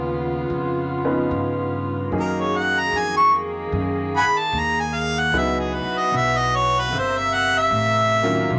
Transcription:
0.00 0.48 D#2 medium
0.00 2.09 C#3 medium
0.00 0.13 F3 medium
0.00 0.12 B3 medium
0.00 2.08 B3 medium
0.00 0.13 C#4 medium
0.00 0.13 D#4 medium
0.00 2.09 F4 medium
0.00 0.13 G#4 medium
0.50 1.28 F2 medium
1.04 2.07 F3 medium
1.04 2.07 B3 medium
1.04 2.07 C#4 medium
1.04 2.07 D#4 medium
1.04 2.07 B4 medium
1.31 2.09 G2 medium
2.09 2.90 F#2 medium
2.09 5.28 D#3 medium
2.09 2.60 F#3 medium
2.09 5.28 A#3 medium
2.09 2.60 A#3 medium
2.09 2.60 C#4 medium
2.09 2.60 D#4 medium
2.09 5.29 G#4 medium
2.09 2.60 G#4 medium
2.20 2.43 A#4 medium
2.41 2.59 C#5 medium
2.58 2.81 F#5 medium
2.79 3.00 A#5 medium
2.92 3.70 F2 medium
2.98 3.16 G#5 medium
3.17 3.33 C#6 medium
3.72 4.22 F#2 medium
4.17 4.25 F#5 medium
4.17 4.25 G#5 medium
4.17 4.40 B5 medium
4.26 muted upright bass stroke soft
4.39 4.61 A5 medium
4.53 5.30 D#2 medium
4.59 4.82 A#5 medium
4.80 4.96 G#5 medium
4.95 5.21 F5 medium
5.20 5.40 F#5 medium
5.31 5.81 C#2 medium
5.31 6.90 E3 medium
5.31 6.55 F#3 medium
5.31 6.89 B3 medium
5.31 6.55 B3 soft
5.31 6.55 D#4 medium
5.31 6.55 E4 medium
5.31 6.89 F#4 medium
5.31 6.55 G#4 medium
5.38 5.61 E5 medium
5.60 5.77 G#4 medium
5.75 5.99 B4 medium
5.86 muted upright bass stroke soft
5.98 6.18 D#5 medium
6.12 6.89 B1 medium
6.17 6.39 E5 medium
6.38 6.57 D#5 medium
6.55 6.82 C#5 medium
6.80 7.01 B4 medium
6.91 7.69 G1 medium
6.91 8.48 C3 medium
6.91 8.58 A#3 medium
6.91 8.48 E5 medium
6.99 7.19 C5 medium
7.18 7.36 E5 medium
7.35 7.60 F#5 medium
7.58 8.58 E5 medium
7.71 8.48 A1 medium
8.23 8.47 D#3 medium
8.23 8.47 F#3 medium
8.23 8.47 C#4 medium
8.23 8.48 F4 medium
8.23 8.48 A#4 medium
8.49 8.58 B1 medium
8.49 8.58 D#3 medium
8.49 8.58 C#4 medium
8.49 8.58 F4 medium

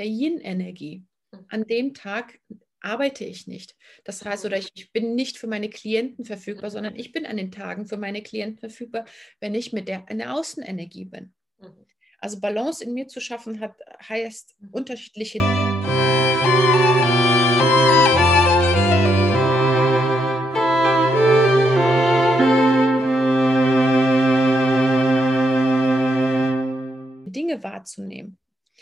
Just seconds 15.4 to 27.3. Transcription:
15.40 15.65 G2 soft
15.40 15.66 B3 soft
15.40 15.65 D5 soft
15.40 15.56 E5 medium
15.85 16.41 C3 soft
15.85 16.46 E4 soft
15.85 16.40 C5 soft
15.85 16.46 G5 medium
16.45 17.04 C3 soft
16.45 17.02 F#4 soft
16.45 17.01 D5 soft
16.45 16.75 C6 medium
16.73 16.95 A5 medium
16.96 17.05 A5 medium
17.02 17.62 B2 medium
17.02 17.62 F4 soft
17.02 17.61 D5 soft
17.02 17.62 G5 medium
17.60 18.17 C3 medium
17.60 18.19 E4 medium
17.60 18.18 C5 medium
17.60 17.91 C6 medium
17.89 18.07 B5 medium
18.05 18.18 G5 medium
18.16 18.76 F2 medium
18.16 18.75 F4 soft
18.16 18.47 D5 soft
18.16 18.61 A5 medium
18.46 18.77 C5 soft
18.63 18.75 G5 medium
18.75 19.36 G2 medium
18.75 19.36 F4 soft
18.75 19.34 B4 medium
18.75 18.93 F5 medium
18.92 19.07 E5 medium
19.05 19.36 D5 medium
19.34 20.34 C3 soft
19.34 20.35 E4 soft
19.34 20.32 G4 soft
19.34 20.25 C5 soft
20.55 22.78 C3 soft
20.55 21.11 E4 medium
20.55 20.63 A4 soft
20.55 21.17 C5 soft
20.84 20.92 G4 soft
21.15 21.75 G4 soft
21.15 21.47 A4 medium
21.15 21.77 D5 soft
21.45 21.77 G4 medium
21.76 22.40 F4 medium
21.76 22.38 A4 soft
21.76 22.39 C5 soft
22.38 23.05 C4 medium
22.38 22.81 A4 soft
22.38 22.82 C5 soft
23.05 26.45 C3 soft
23.05 26.45 C4 soft
23.05 26.45 G4 soft
23.05 26.45 E5 soft

